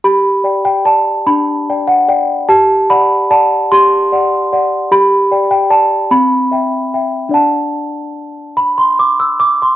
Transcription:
\new Staff \with { instrumentName = "Celesta" } { \time 6/8 \key g \major \tempo 4. = 49 << { b''8. g''16 a''8 b''8. fis''16 g''8 | a''8 b''8 a''8 c'''4. | b''8. g''16 a''8 b''4. | a''4. b''16 c'''16 d'''16 e'''16 d'''16 c'''16 | } \\ { g'8 <d'' g''>8 <d'' g''>8 d'8 <d'' g''>8 d''8 | g'8 <d'' fis''>8 <d'' fis''>8 g'8 <d'' fis''>8 <d'' fis''>8 | g'8 <d'' g''>8 <d'' g''>8 c'8 <e'' g''>8 <e'' g''>8 | <d' d'' fis''>2. | } >> }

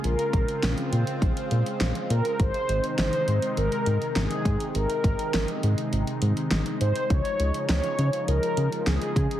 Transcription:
<<
  \new Staff \with { instrumentName = "Analog polysynth" } { \time 4/4 \key aes \major \tempo 4 = 102 bes'2 r4. bes'8 | c''4 c''4 bes'4 aes'4 | bes'2 r4. c''8 | des''4 des''4 bes'4 aes'4 | }
  \new Staff \with { instrumentName = "Analog synth pad" } { \clef bass \time 4/4 \key aes \major << { <c' f'>1 | ees'1~ | ees'1~ | ees'1 | } \\ { <des aes>1 | <c ees>1~ | <c ees>1 | <des f>1 | } >> }
  \new Staff \with { instrumentName = "Analog synth bass" } { \clef bass \time 4/4 \key aes \major bes,,16 r16 bes,,16 r16 bes,,16 r16 bes,16 r16 bes,,16 r16 bes,16 r16 bes,,16 r16 bes,16 r16 | aes,,16 r16 aes,,16 r16 aes,,16 r16 aes,16 r16 aes,,16 r16 aes,16 r16 aes,,16 r16 aes,16 r16 | aes,,16 r16 aes,,16 r16 aes,,16 r16 aes,16 r16 aes,,16 r16 aes,16 r16 aes,,16 r16 aes,16 r16 | des,16 r16 des,16 r16 des,16 r16 des16 r16 des,16 r16 des16 r16 des,16 r16 des16 r16 | }
  \new DrumStaff \with { instrumentName = "Drums" } \drummode { \time 4/4 hh16 hh16 <hh bd>16 hh16 <hh sn>16 hh16 hh16 hh16 <hh bd>16 hh16 hh16 hh16 <hh sn>16 hh16 hh16 hh16 | <hh bd>16 hh16 hh16 hh16 <hh sn>16 hh16 hh16 hh16 hh16 hh16 hh16 hh16 <hh sn>16 hh16 <hh bd>16 hh16 | hh16 hh16 <hh bd>16 hh16 <hh sn>16 hh16 hh16 hh16 hh16 hh16 hh16 hh16 <hh sn>16 hh16 hh16 hh16 | <hh bd>16 hh16 hh16 hh16 <hh sn>16 hh16 hh16 hh16 hh16 hh16 hh16 hh16 <hh sn>16 hh16 <hh bd>16 hh16 | }
>>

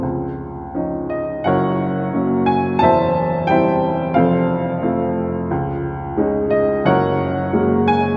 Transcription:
<<
  \new Staff \with { instrumentName = "Upright piano" } { \time 4/4 \key des \major \tempo 4 = 88 << { r4. ees''8 ges''4. aes''8 | a''4 g''4 f''4 r4 | r4. ees''8 ges''4. aes''8 | } \\ { r2 <bes' des''>2 | <c'' e''>4 <c'' e''>4 <a' c''>2 | r2 <bes' des''>2 | } >> }
  \new Staff \with { instrumentName = "Upright piano" } { \clef bass \time 4/4 \key des \major des,4 <f des' ees'>4 <ges,, ges,>4 <ges bes des'>4 | <e,, e,>4 <g c' e'>4 <f,, f,>4 <a c' f'>4 | des,4 <aes des' ees'>4 <ges,, ges,>4 <aes bes ges'>4 | }
>>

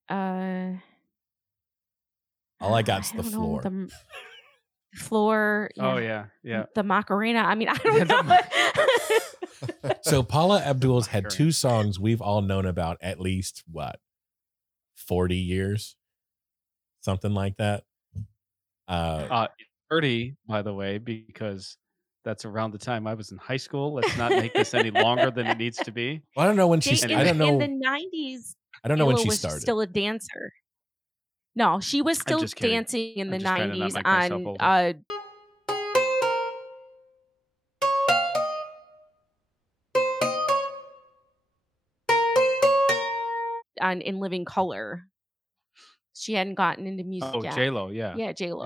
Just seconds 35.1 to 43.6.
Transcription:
\new Staff \with { instrumentName = "Cuban tres" } { \time 4/4 \key bes \dorian \tempo 4 = 112 r4 aes'8 c''8 bes'8 r4. | r4 des''8 f''8 ees''8 r4. | r4 c''8 ees''8 des''8 r4. | r4 bes'8 c''8 des''8 bes'4. | }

